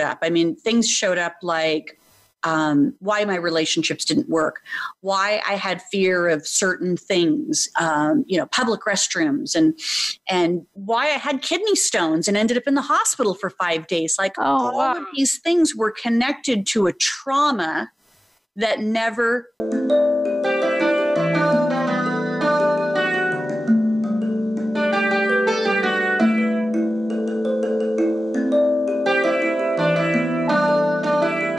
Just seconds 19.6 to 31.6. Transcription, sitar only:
20.44 20.61 G4 medium
20.62 20.80 E4 medium
20.80 21.14 D4 medium
21.15 21.34 E4 medium
21.35 21.70 D4 medium
21.70 21.78 C4 medium
21.80 21.87 C4 medium
21.87 22.37 B3 medium
22.41 22.97 D4 medium
22.95 23.33 F#4 medium
24.75 24.92 D4 medium
24.93 25.10 G4 medium
25.11 25.48 G4 medium
25.47 25.64 A4 medium
25.65 25.82 G4 medium
25.83 26.16 F#4 medium
26.20 26.57 E4 medium
29.06 29.24 G4 medium
29.24 29.74 E4 medium
29.79 29.96 D4 medium
29.96 30.46 E4 medium
30.49 31.02 D4 medium
31.03 31.22 D4 medium
31.22 31.57 E4 medium

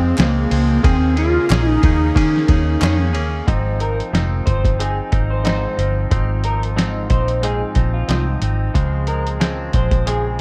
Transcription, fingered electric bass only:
0.00 0.12 F2 loud
0.18 0.45 C#2 loud
0.51 0.78 C#2 medium
0.84 1.37 D#2 medium
1.50 1.76 A#1 medium
1.83 2.10 D#2 medium
2.16 2.42 D#3 loud
2.49 2.75 D#2 loud
2.82 3.14 F2 medium
3.14 3.41 D#2 medium
3.48 4.00 G#1 medium
4.13 4.40 F1 medium
4.47 5.00 G1 medium
5.13 5.65 G#1 medium
5.78 6.05 G1 medium
6.12 7.06 G#1 medium
7.10 7.63 A#1 medium
7.76 8.02 A#1 medium
8.09 8.35 C2 medium
8.42 8.68 G#1 medium
8.75 9.70 C#2 medium
9.74 10.39 A#1 medium

